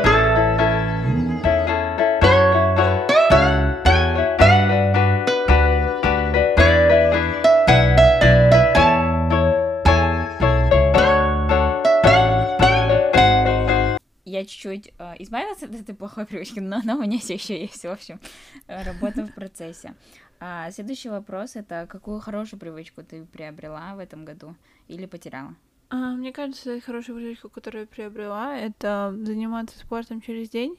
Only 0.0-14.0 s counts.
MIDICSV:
0, 0, Header, 1, 5, 480
1, 0, Start_track
1, 0, Key_signature, 3, "minor"
1, 0, Tempo, 545455
1, 39, Time_signature, 4, 2, 24, 8
1, 12298, End_track
2, 0, Start_track
2, 0, Title_t, "Resonator guitar played with a steel bar"
2, 0, Program_c, 0, 25
2, 55, Note_on_c, 0, 69, 73
2, 953, Note_off_c, 0, 69, 0
2, 953, Note_on_c, 0, 68, 73
2, 1450, Note_off_c, 0, 68, 0
2, 1970, Note_on_c, 0, 73, 87
2, 2534, Note_off_c, 0, 73, 0
2, 2534, Note_on_c, 0, 71, 87
2, 2718, Note_on_c, 0, 76, 81
2, 2741, Note_off_c, 0, 71, 0
2, 2914, Note_off_c, 0, 76, 0
2, 2918, Note_on_c, 0, 78, 95
2, 3393, Note_off_c, 0, 78, 0
2, 3396, Note_on_c, 0, 80, 97
2, 3880, Note_off_c, 0, 80, 0
2, 3884, Note_on_c, 0, 78, 103
2, 4639, Note_on_c, 0, 71, 74
2, 4657, Note_off_c, 0, 78, 0
2, 5560, Note_off_c, 0, 71, 0
2, 5805, Note_on_c, 0, 74, 81
2, 6546, Note_off_c, 0, 74, 0
2, 6549, Note_on_c, 0, 76, 84
2, 6740, Note_off_c, 0, 76, 0
2, 6760, Note_on_c, 0, 78, 88
2, 7014, Note_off_c, 0, 78, 0
2, 7018, Note_on_c, 0, 76, 90
2, 7214, Note_off_c, 0, 76, 0
2, 7226, Note_on_c, 0, 74, 81
2, 7487, Note_off_c, 0, 74, 0
2, 7493, Note_on_c, 0, 76, 87
2, 7698, Note_on_c, 0, 81, 104
2, 7713, Note_off_c, 0, 76, 0
2, 8671, Note_off_c, 0, 81, 0
2, 8675, Note_on_c, 0, 80, 78
2, 9396, Note_off_c, 0, 80, 0
2, 9662, Note_on_c, 0, 73, 88
2, 10370, Note_off_c, 0, 73, 0
2, 10425, Note_on_c, 0, 76, 77
2, 10619, Note_off_c, 0, 76, 0
2, 10622, Note_on_c, 0, 78, 93
2, 11057, Note_off_c, 0, 78, 0
2, 11109, Note_on_c, 0, 80, 90
2, 11588, Note_off_c, 0, 80, 0
2, 11593, Note_on_c, 0, 78, 99
2, 12297, Note_off_c, 0, 78, 0
2, 12298, End_track
3, 0, Start_track
3, 0, Title_t, "Ukulele"
3, 0, Program_c, 1, 24
3, 35, Note_on_c, 1, 68, 68
3, 42, Note_on_c, 1, 61, 76
3, 45, Note_on_c, 1, 64, 70
3, 51, Note_on_c, 1, 69, 74
3, 301, Note_off_c, 1, 69, 0
3, 309, Note_off_c, 1, 64, 0
3, 311, Note_on_c, 1, 69, 50
3, 312, Note_off_c, 1, 68, 0
3, 316, Note_off_c, 1, 61, 0
3, 320, Note_on_c, 1, 64, 45
3, 326, Note_on_c, 1, 61, 41
3, 502, Note_off_c, 1, 61, 0
3, 505, Note_off_c, 1, 64, 0
3, 512, Note_off_c, 1, 69, 0
3, 513, Note_on_c, 1, 61, 61
3, 515, Note_on_c, 1, 64, 60
3, 522, Note_on_c, 1, 69, 62
3, 1263, Note_off_c, 1, 69, 0
3, 1263, Note_on_c, 1, 69, 55
3, 1269, Note_off_c, 1, 64, 0
3, 1273, Note_on_c, 1, 64, 49
3, 1282, Note_off_c, 1, 61, 0
3, 1285, Note_on_c, 1, 61, 47
3, 1465, Note_off_c, 1, 69, 0
3, 1466, Note_off_c, 1, 61, 0
3, 1468, Note_on_c, 1, 68, 58
3, 1470, Note_off_c, 1, 64, 0
3, 1476, Note_on_c, 1, 61, 61
3, 1480, Note_on_c, 1, 64, 62
3, 1488, Note_on_c, 1, 69, 60
3, 1732, Note_off_c, 1, 69, 0
3, 1740, Note_off_c, 1, 64, 0
3, 1742, Note_on_c, 1, 69, 52
3, 1746, Note_off_c, 1, 61, 0
3, 1748, Note_off_c, 1, 68, 0
3, 1751, Note_on_c, 1, 64, 46
3, 1757, Note_on_c, 1, 61, 43
3, 1936, Note_off_c, 1, 69, 0
3, 1937, Note_off_c, 1, 64, 0
3, 1947, Note_on_c, 1, 69, 74
3, 1948, Note_on_c, 1, 64, 69
3, 1954, Note_off_c, 1, 61, 0
3, 1957, Note_on_c, 1, 66, 74
3, 1957, Note_on_c, 1, 73, 72
3, 2207, Note_off_c, 1, 73, 0
3, 2218, Note_off_c, 1, 66, 0
3, 2218, Note_on_c, 1, 73, 49
3, 2227, Note_off_c, 1, 69, 0
3, 2228, Note_off_c, 1, 64, 0
3, 2229, Note_on_c, 1, 66, 46
3, 2237, Note_on_c, 1, 64, 41
3, 2429, Note_off_c, 1, 73, 0
3, 2431, Note_off_c, 1, 64, 0
3, 2431, Note_on_c, 1, 69, 57
3, 2432, Note_off_c, 1, 66, 0
3, 2442, Note_on_c, 1, 64, 60
3, 2443, Note_on_c, 1, 66, 60
3, 2448, Note_on_c, 1, 73, 68
3, 2894, Note_off_c, 1, 69, 0
3, 2904, Note_on_c, 1, 69, 65
3, 2905, Note_off_c, 1, 64, 0
3, 2906, Note_off_c, 1, 73, 0
3, 2908, Note_off_c, 1, 66, 0
3, 2912, Note_on_c, 1, 66, 83
3, 2916, Note_on_c, 1, 64, 74
3, 2917, Note_on_c, 1, 73, 78
3, 3376, Note_off_c, 1, 69, 0
3, 3383, Note_off_c, 1, 64, 0
3, 3387, Note_on_c, 1, 69, 49
3, 3393, Note_on_c, 1, 64, 52
3, 3395, Note_off_c, 1, 66, 0
3, 3396, Note_off_c, 1, 73, 0
3, 3398, Note_on_c, 1, 66, 60
3, 3405, Note_on_c, 1, 73, 54
3, 3644, Note_off_c, 1, 73, 0
3, 3655, Note_on_c, 1, 73, 47
3, 3659, Note_off_c, 1, 66, 0
3, 3666, Note_off_c, 1, 64, 0
3, 3667, Note_off_c, 1, 69, 0
3, 3669, Note_on_c, 1, 66, 49
3, 3676, Note_on_c, 1, 64, 37
3, 3855, Note_off_c, 1, 66, 0
3, 3855, Note_off_c, 1, 73, 0
3, 3859, Note_on_c, 1, 67, 71
3, 3862, Note_off_c, 1, 64, 0
3, 3866, Note_on_c, 1, 62, 79
3, 3866, Note_on_c, 1, 66, 81
3, 3874, Note_on_c, 1, 71, 76
3, 4117, Note_off_c, 1, 71, 0
3, 4128, Note_on_c, 1, 71, 46
3, 4133, Note_off_c, 1, 66, 0
3, 4139, Note_off_c, 1, 62, 0
3, 4143, Note_off_c, 1, 67, 0
3, 4144, Note_on_c, 1, 66, 42
3, 4149, Note_on_c, 1, 62, 41
3, 4338, Note_off_c, 1, 62, 0
3, 4343, Note_off_c, 1, 71, 0
3, 4345, Note_off_c, 1, 66, 0
3, 4346, Note_on_c, 1, 67, 54
3, 4348, Note_on_c, 1, 62, 62
3, 4356, Note_on_c, 1, 66, 61
3, 4362, Note_on_c, 1, 71, 67
3, 4814, Note_off_c, 1, 67, 0
3, 4822, Note_off_c, 1, 66, 0
3, 4823, Note_off_c, 1, 62, 0
3, 4825, Note_on_c, 1, 67, 68
3, 4826, Note_on_c, 1, 62, 73
3, 4831, Note_off_c, 1, 71, 0
3, 4833, Note_on_c, 1, 66, 74
3, 4835, Note_on_c, 1, 71, 89
3, 5295, Note_off_c, 1, 67, 0
3, 5305, Note_on_c, 1, 67, 68
3, 5306, Note_off_c, 1, 62, 0
3, 5306, Note_off_c, 1, 66, 0
3, 5310, Note_on_c, 1, 62, 63
3, 5317, Note_on_c, 1, 66, 60
3, 5319, Note_off_c, 1, 71, 0
3, 5323, Note_on_c, 1, 71, 71
3, 5566, Note_off_c, 1, 71, 0
3, 5573, Note_off_c, 1, 66, 0
3, 5577, Note_on_c, 1, 71, 53
3, 5583, Note_on_c, 1, 66, 50
3, 5586, Note_off_c, 1, 67, 0
3, 5588, Note_off_c, 1, 62, 0
3, 5597, Note_on_c, 1, 62, 50
3, 5776, Note_off_c, 1, 62, 0
3, 5781, Note_off_c, 1, 71, 0
3, 5785, Note_on_c, 1, 68, 81
3, 5786, Note_on_c, 1, 62, 77
3, 5789, Note_off_c, 1, 66, 0
3, 5791, Note_on_c, 1, 71, 83
3, 5792, Note_on_c, 1, 64, 80
3, 6056, Note_off_c, 1, 71, 0
3, 6065, Note_off_c, 1, 68, 0
3, 6066, Note_off_c, 1, 62, 0
3, 6066, Note_on_c, 1, 71, 54
3, 6069, Note_off_c, 1, 64, 0
3, 6079, Note_on_c, 1, 64, 53
3, 6088, Note_on_c, 1, 62, 40
3, 6263, Note_on_c, 1, 68, 58
3, 6264, Note_off_c, 1, 62, 0
3, 6269, Note_off_c, 1, 64, 0
3, 6272, Note_off_c, 1, 71, 0
3, 6275, Note_on_c, 1, 62, 62
3, 6279, Note_on_c, 1, 64, 66
3, 6287, Note_on_c, 1, 71, 64
3, 6746, Note_off_c, 1, 62, 0
3, 6751, Note_off_c, 1, 71, 0
3, 6752, Note_off_c, 1, 68, 0
3, 6755, Note_on_c, 1, 68, 69
3, 6756, Note_off_c, 1, 64, 0
3, 6756, Note_on_c, 1, 62, 70
3, 6760, Note_on_c, 1, 64, 75
3, 6762, Note_on_c, 1, 71, 76
3, 7221, Note_off_c, 1, 68, 0
3, 7224, Note_off_c, 1, 62, 0
3, 7225, Note_on_c, 1, 68, 52
3, 7231, Note_off_c, 1, 71, 0
3, 7234, Note_off_c, 1, 64, 0
3, 7235, Note_on_c, 1, 62, 56
3, 7238, Note_on_c, 1, 64, 64
3, 7241, Note_on_c, 1, 71, 56
3, 7499, Note_off_c, 1, 71, 0
3, 7503, Note_off_c, 1, 64, 0
3, 7506, Note_off_c, 1, 68, 0
3, 7509, Note_on_c, 1, 71, 54
3, 7511, Note_off_c, 1, 62, 0
3, 7514, Note_on_c, 1, 64, 49
3, 7521, Note_on_c, 1, 62, 45
3, 7701, Note_off_c, 1, 64, 0
3, 7706, Note_on_c, 1, 69, 80
3, 7707, Note_off_c, 1, 71, 0
3, 7708, Note_off_c, 1, 62, 0
3, 7711, Note_on_c, 1, 64, 83
3, 7711, Note_on_c, 1, 73, 83
3, 8178, Note_off_c, 1, 64, 0
3, 8182, Note_off_c, 1, 69, 0
3, 8186, Note_on_c, 1, 69, 56
3, 8189, Note_on_c, 1, 64, 59
3, 8203, Note_off_c, 1, 73, 0
3, 8203, Note_on_c, 1, 73, 63
3, 8672, Note_off_c, 1, 64, 0
3, 8682, Note_off_c, 1, 69, 0
3, 8682, Note_on_c, 1, 69, 68
3, 8688, Note_off_c, 1, 73, 0
3, 8689, Note_on_c, 1, 64, 70
3, 8690, Note_on_c, 1, 68, 74
3, 8691, Note_on_c, 1, 73, 74
3, 9156, Note_off_c, 1, 64, 0
3, 9157, Note_off_c, 1, 68, 0
3, 9159, Note_off_c, 1, 69, 0
3, 9162, Note_on_c, 1, 69, 51
3, 9166, Note_on_c, 1, 64, 56
3, 9167, Note_on_c, 1, 68, 57
3, 9168, Note_off_c, 1, 73, 0
3, 9172, Note_on_c, 1, 73, 60
3, 9416, Note_off_c, 1, 73, 0
3, 9423, Note_off_c, 1, 69, 0
3, 9424, Note_off_c, 1, 68, 0
3, 9427, Note_on_c, 1, 73, 58
3, 9432, Note_off_c, 1, 64, 0
3, 9434, Note_on_c, 1, 68, 46
3, 9443, Note_on_c, 1, 64, 42
3, 9624, Note_off_c, 1, 73, 0
3, 9625, Note_on_c, 1, 69, 68
3, 9626, Note_off_c, 1, 64, 0
3, 9627, Note_off_c, 1, 68, 0
3, 9629, Note_on_c, 1, 62, 70
3, 9631, Note_on_c, 1, 66, 79
3, 9634, Note_on_c, 1, 73, 78
3, 10100, Note_off_c, 1, 69, 0
3, 10109, Note_off_c, 1, 62, 0
3, 10111, Note_on_c, 1, 69, 59
3, 10116, Note_off_c, 1, 73, 0
3, 10120, Note_on_c, 1, 62, 59
3, 10126, Note_off_c, 1, 66, 0
3, 10128, Note_on_c, 1, 73, 60
3, 10129, Note_on_c, 1, 66, 62
3, 10579, Note_off_c, 1, 69, 0
3, 10584, Note_off_c, 1, 62, 0
3, 10589, Note_on_c, 1, 69, 69
3, 10591, Note_off_c, 1, 73, 0
3, 10593, Note_off_c, 1, 66, 0
3, 10594, Note_on_c, 1, 62, 74
3, 10597, Note_on_c, 1, 66, 74
3, 10602, Note_on_c, 1, 73, 81
3, 11071, Note_off_c, 1, 69, 0
3, 11076, Note_off_c, 1, 62, 0
3, 11080, Note_off_c, 1, 73, 0
3, 11082, Note_on_c, 1, 69, 51
3, 11088, Note_on_c, 1, 62, 56
3, 11091, Note_off_c, 1, 66, 0
3, 11095, Note_on_c, 1, 66, 58
3, 11100, Note_on_c, 1, 73, 62
3, 11335, Note_off_c, 1, 73, 0
3, 11346, Note_on_c, 1, 73, 50
3, 11348, Note_off_c, 1, 66, 0
3, 11355, Note_off_c, 1, 62, 0
3, 11356, Note_off_c, 1, 69, 0
3, 11359, Note_on_c, 1, 66, 47
3, 11365, Note_on_c, 1, 62, 42
3, 11549, Note_off_c, 1, 66, 0
3, 11553, Note_off_c, 1, 62, 0
3, 11554, Note_off_c, 1, 73, 0
3, 11555, Note_on_c, 1, 68, 66
3, 11557, Note_on_c, 1, 63, 74
3, 11559, Note_on_c, 1, 66, 80
3, 11562, Note_on_c, 1, 72, 82
3, 11827, Note_off_c, 1, 72, 0
3, 11833, Note_off_c, 1, 68, 0
3, 11834, Note_off_c, 1, 63, 0
3, 11835, Note_off_c, 1, 66, 0
3, 11838, Note_on_c, 1, 72, 48
3, 11847, Note_on_c, 1, 66, 48
3, 11859, Note_on_c, 1, 63, 39
3, 12029, Note_off_c, 1, 63, 0
3, 12032, Note_off_c, 1, 66, 0
3, 12034, Note_on_c, 1, 68, 55
3, 12037, Note_off_c, 1, 72, 0
3, 12040, Note_on_c, 1, 63, 65
3, 12043, Note_on_c, 1, 66, 68
3, 12048, Note_on_c, 1, 72, 64
3, 12298, Note_off_c, 1, 63, 0
3, 12298, Note_off_c, 1, 66, 0
3, 12298, Note_off_c, 1, 68, 0
3, 12298, Note_off_c, 1, 72, 0
3, 12298, End_track
4, 0, Start_track
4, 0, Title_t, "Steel-string acoustic guitar"
4, 0, Program_c, 2, 25
4, 36, Note_on_c, 2, 52, 59
4, 942, Note_off_c, 2, 52, 0
4, 942, Note_on_c, 2, 51, 59
4, 1440, Note_off_c, 2, 51, 0
4, 12298, End_track
5, 0, Start_track
5, 0, Title_t, "Upright bass"
5, 0, Program_c, 3, 32
5, 33, Note_on_c, 3, 33, 91
5, 990, Note_off_c, 3, 33, 0
5, 990, Note_on_c, 3, 40, 87
5, 1171, Note_off_c, 3, 40, 0
5, 1264, Note_on_c, 3, 40, 72
5, 1711, Note_off_c, 3, 40, 0
5, 1948, Note_on_c, 3, 42, 88
5, 2575, Note_off_c, 3, 42, 0
5, 2905, Note_on_c, 3, 37, 95
5, 3220, Note_off_c, 3, 37, 0
5, 3388, Note_on_c, 3, 40, 90
5, 3702, Note_off_c, 3, 40, 0
5, 3872, Note_on_c, 3, 43, 89
5, 4497, Note_off_c, 3, 43, 0
5, 4823, Note_on_c, 3, 38, 92
5, 5139, Note_off_c, 3, 38, 0
5, 5310, Note_on_c, 3, 38, 86
5, 5624, Note_off_c, 3, 38, 0
5, 5780, Note_on_c, 3, 40, 94
5, 6409, Note_off_c, 3, 40, 0
5, 6753, Note_on_c, 3, 35, 100
5, 7065, Note_off_c, 3, 35, 0
5, 7233, Note_on_c, 3, 35, 94
5, 7546, Note_off_c, 3, 35, 0
5, 7709, Note_on_c, 3, 40, 99
5, 8335, Note_off_c, 3, 40, 0
5, 8669, Note_on_c, 3, 40, 101
5, 8983, Note_off_c, 3, 40, 0
5, 9152, Note_on_c, 3, 35, 74
5, 9402, Note_off_c, 3, 35, 0
5, 9437, Note_on_c, 3, 37, 70
5, 9618, Note_off_c, 3, 37, 0
5, 9639, Note_on_c, 3, 38, 92
5, 10262, Note_off_c, 3, 38, 0
5, 10591, Note_on_c, 3, 33, 98
5, 10906, Note_off_c, 3, 33, 0
5, 11079, Note_on_c, 3, 33, 88
5, 11391, Note_off_c, 3, 33, 0
5, 11567, Note_on_c, 3, 32, 89
5, 12189, Note_off_c, 3, 32, 0
5, 12298, End_track
0, 0, End_of_file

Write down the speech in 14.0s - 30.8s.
я чуть-чуть э, избавилась от этой плохой привычки, но она у меня все еще есть, в общем, э, работа в процессе. А следующий вопрос это какую хорошую привычку ты приобрела в этом году или потеряла? А, мне кажется, хорошая привычка, которую я приобрела, это заниматься спортом через день.